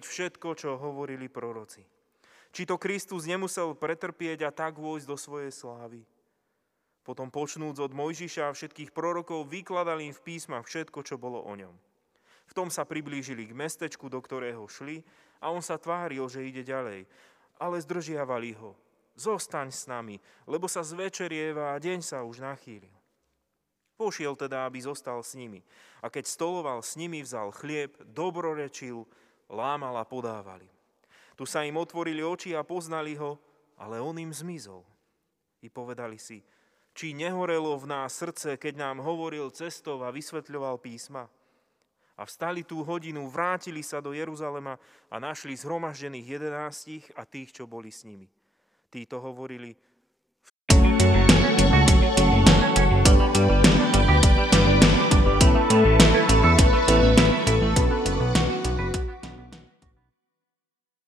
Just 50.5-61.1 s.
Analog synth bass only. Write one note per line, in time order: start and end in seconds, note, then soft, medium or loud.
50.70 50.83 F#1 loud
51.00 51.13 F#2 medium
51.14 51.28 F#1 medium
51.29 51.42 F#1 loud
51.58 51.72 F#1 medium
51.73 51.86 C#2 medium
51.88 52.01 F#1 loud
52.17 52.31 F#1 loud
52.32 52.45 F#1 medium
52.47 52.60 F#1 loud
52.76 52.89 F#1 medium
52.91 53.04 F#1 medium
53.05 53.19 G1 loud
53.35 53.48 G2 medium
53.50 53.63 G1 medium
53.64 53.78 G1 loud
53.94 54.07 G1 medium
54.09 54.22 D2 medium
54.23 54.36 G1 loud
54.53 54.66 G1 loud
54.67 54.81 G1 medium
54.82 54.95 G1 loud
55.11 55.25 G1 medium
55.26 55.40 G1 medium
55.41 55.54 A1 loud
55.70 55.83 A2 loud
55.85 55.98 A1 medium
55.99 56.13 A1 loud
56.29 56.42 A1 medium
56.44 56.57 E2 medium
56.58 56.72 A1 loud
56.88 57.01 A1 loud
57.02 57.16 A1 medium
57.17 57.30 A1 loud
57.47 57.60 A1 loud
57.61 57.75 A1 medium
57.76 57.89 B1 loud
58.05 58.19 F#1 medium
58.20 58.33 B1 medium
58.35 58.48 B1 loud
58.64 58.78 B1 medium
58.79 58.92 F#1 medium
59.23 59.37 B1 loud
59.38 59.51 B1 medium
59.53 59.66 B1 loud
59.82 59.95 A1 medium
59.97 60.10 B1 medium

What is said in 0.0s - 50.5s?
všetko, čo hovorili proroci. Či to Kristus nemusel pretrpieť a tak vojsť do svojej slávy. Potom počnúc od Mojžiša a všetkých prorokov, vykladali im v písmach všetko, čo bolo o ňom. V tom sa priblížili k mestečku, do ktorého šli a on sa tváril, že ide ďalej. Ale zdržiavali ho. Zostaň s nami, lebo sa zvečerieva a deň sa už nachýlil. Pošiel teda, aby zostal s nimi. A keď stoloval s nimi, vzal chlieb, dobrorečil, lámal a podával. Tu sa im otvorili oči a poznali ho, ale on im zmizol. I povedali si, či nehorelo v nás srdce, keď nám hovoril cestov a vysvetľoval písma. A vstali tú hodinu, vrátili sa do Jeruzalema a našli zhromaždených jedenástich a tých, čo boli s nimi. Títo hovorili, v